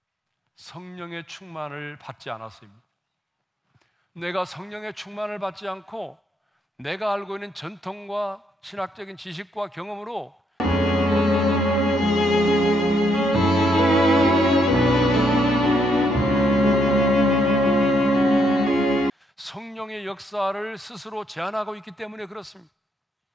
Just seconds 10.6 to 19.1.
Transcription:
<<
  \new Staff \with { instrumentName = "Violin" } { \time 6/8 \key cis \phrygian \tempo 4. = 44 gis'8 a'8 gis'2 | a'8 b'8 cis''8 b'8 a'8 fis'8 | eis'4. eis'8 fis'8 gis'8 | }
  \new Staff \with { instrumentName = "Viola" } { \time 6/8 \key cis \phrygian cis'4. gis4~ gis16 cis'16 | e'4. d'4. | cis'2~ cis'8 eis'8 | }
  \new Staff \with { instrumentName = "Grand piano" } { \time 6/8 \key cis \phrygian eis,8 gis8 cis'8 gis'8 cis'8 gis8 | fis,8 a8 <cis' fis'>8 b,,8 a8 <d' fis'>8 | cis,8 gis8 cis'8 eis'8 cis'8 gis8 | }
  \new Staff \with { instrumentName = "Cello" } { \time 6/8 \key cis \phrygian gis4. eis4~ eis16 a16 | cis'4. b4. | gis2~ gis8 cis'8 | }
>>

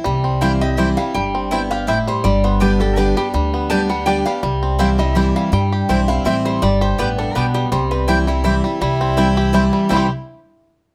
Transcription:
<<
  \new Staff \with { instrumentName = "Resonator guitar played with a steel bar" } { \time 3/4 \key c \major \tempo 4 = 164 r4 f''8 ees''8 e''8 f''8 | g''4. f''8 e''8 c''8 | d''8 c''8 b'8 a'8 b'8 g'8 | r4 a''8 fis''8 g''8 f''8 |
r4 f''8 ees''8 e''8 f''8 | g''4. f''8 e''8 c''8 | d''8 c''8 b'8 a'8 b'8 g'8 | c''8 b'8 g'8 e'4 r8 |
r2. | e'8 r2 r8 | }
  \new Staff \with { instrumentName = "Mandolin" } { \time 3/4 \key c \major r4 <c' e' c'' g''>16 r8. <c' e' c'' g''>16 r8. | r4 <c' e' c'' g''>16 r8. <c' e' c'' g''>16 r8. | r4 <b g' d'' g''>16 r8. <b g' d'' g''>16 r8. | r4 <b g' d'' g''>16 r8. <b g' d'' g''>16 r8. |
r4 <c' e' c'' g''>16 r8. <c' e' c'' g''>16 r8. | r4 <c' e' c'' g''>16 r8. <c' e' c'' g''>16 r8. | r4 <b g' d'' g''>16 r8. <b g' d'' g''>16 r8. | r4 <c' e' c'' g''>16 r8. <c' e' c'' g''>16 r8. |
r4 <c' e' c'' g''>16 r8. <c' e' c'' g''>16 r8. | <c' e' c'' g''>8 r2 r8 | }
  \new Staff \with { instrumentName = "Fiddle" } { \time 3/4 \key c \major r2. | r2. | r2. | r2. |
r2. | r2. | r2. | r2. |
e'2. | e'8 r2 r8 | }
  \new Staff \with { instrumentName = "Five-string banjo" } { \time 3/4 \key c \major g8 c'8 e'8 g'8 e'8 g8 | g8 c'8 e'8 g'8 e'8 g8 | g8 b8 d'8 g'8 d'8 g8 | g8 b8 d'8 g8 d'8 g8 |
g8 c'8 e'8 g8 e'8 g8 | g8 g'8 c'8 e'8 c'8 g8 | g8 g'8 b8 d'8 b8 g8 | g8 c'8 e'8 g8 e'8 g8 |
g8 c'8 e'8 g'8 e'8 g8 | <g c' e' g'>8 r2 r8 | }
  \new Staff \with { instrumentName = "Steel-string acoustic guitar" } { \time 3/4 \key c \major << { r4 <e g c' e'>8 <c' e'>8 <e g c' e'>8 <c' e'>8 | r2. | r4 <d g b g'>8 <b g'>8 <d g b g'>8 <b g'>8 | r4 <d g b g'>8 <b g'>8 <d g b g'>8 <b g'>8 |
r4 <e g c' e'>8 <c' e'>8 <e g c' e'>4 | r4 <e g c' e'>8 <c' e'>8 <e g c' e'>4 | r2. | r4 <e g c' e'>8 <c' e'>8 <e g c' e'>8 <c' e'>8 |
r4 <e g c' e'>4 <e g c' e'>4 | <c e g c' e'>8 r2 r8 | } \\ { c2 r4 | g,4 b4 a,4 | g,2 r4 | d2 r4 |
c2 r4 | g,2 r4 | g,4 a,4 b,4 | c2 r4 |
c2 r4 | r2. | } >> }
  \new Staff \with { instrumentName = "Upright bass" } { \clef bass \time 3/4 \key c \major c,2. | g,,2. | g,,2. | d,2. |
c,2. | g,4 b,,4 a,,4 | g,,4 a,,4 b,,4 | c,2. |
c,2. | c,8 r2 r8 | }
>>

